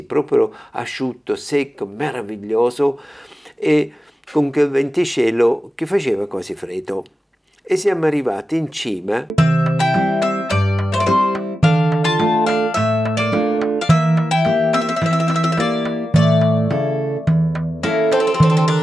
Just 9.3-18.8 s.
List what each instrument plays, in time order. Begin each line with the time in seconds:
9.38 steel-string acoustic guitar C3, mandolin C4, bouzouki E5, darbuka dum
9.66 darbuka tek
9.79 mandolin E4, bouzouki G5
9.94 steel-string acoustic guitar G3 C4 E4, darbuka tek
10.08 darbuka tek
10.22 mandolin C4, bouzouki E5, darbuka tek
10.50 steel-string acoustic guitar G2, mandolin G3, bouzouki D5, darbuka tek
10.79 darbuka tek
10.92 mandolin A3, bouzouki C5
11.00 mandolin A#3, bouzouki D5
11.06 mandolin G3, steel-string acoustic guitar G3 C4 E4, bouzouki C5, darbuka tek
11.35 darbuka tek
11.63 steel-string acoustic guitar D3, mandolin D4, bouzouki F5, darbuka dum
11.92 darbuka tek
12.04 mandolin F4, bouzouki A5
12.19 steel-string acoustic guitar A3 D4 F4, darbuka tek
12.34 darbuka tek
12.46 mandolin D4, bouzouki F5, darbuka tek
12.74 steel-string acoustic guitar A2, mandolin A3, bouzouki E5, darbuka tek
13.05 darbuka tek
13.17 mandolin A#3, bouzouki D5
13.32 steel-string acoustic guitar A3 D4 F4, darbuka tek
13.61 darbuka tek
13.81 mandolin D4, bouzouki F5
13.89 steel-string acoustic guitar E3, mandolin A#3, bouzouki E5, darbuka dum
14.17 darbuka tek
14.31 mandolin E4, bouzouki G5
14.45 steel-string acoustic guitar A#3 E4 G4, darbuka tek
14.60 darbuka tek
14.73 mandolin C4, bouzouki E5, darbuka tek
14.81 mandolin C4, bouzouki E5
14.88 mandolin C4, bouzouki E5
14.96 mandolin C4, bouzouki E5
15.01 steel-string acoustic guitar E3, mandolin C4, darbuka tek
15.06 bouzouki E5
15.11 mandolin C4, bouzouki E5
15.19 mandolin C4, bouzouki E5
15.27 mandolin C4, bouzouki E5, darbuka tek
15.34 mandolin C4, bouzouki E5
15.43 mandolin C4, bouzouki E5
15.52 mandolin C4, bouzouki E5
15.57 steel-string acoustic guitar A#3 E4 G4, mandolin A#3, bouzouki D5, darbuka tek
15.85 darbuka tek
16.14 steel-string acoustic guitar A2, mandolin A3, bouzouki D5, darbuka dum
16.41 darbuka tek
16.57 darbuka tek
16.70 steel-string acoustic guitar C#3 E4 A4, darbuka tek
17.27 steel-string acoustic guitar E2, darbuka tek, darbuka dum
17.55 darbuka tek
17.83 bouzouki A#3, steel-string acoustic guitar C#4 E4 A4, mandolin E4, darbuka tek
17.98 darbuka tek
18.12 bouzouki C4, mandolin A4, darbuka tek
18.20 bouzouki C4, mandolin A4
18.27 bouzouki C4, mandolin A4
18.34 bouzouki C4, mandolin A4
18.40 steel-string acoustic guitar D3, bouzouki C4, mandolin A4, darbuka dum
18.50 bouzouki C4, mandolin A4
18.57 bouzouki C4, mandolin A4
18.68 bouzouki D4, mandolin A#4, darbuka tek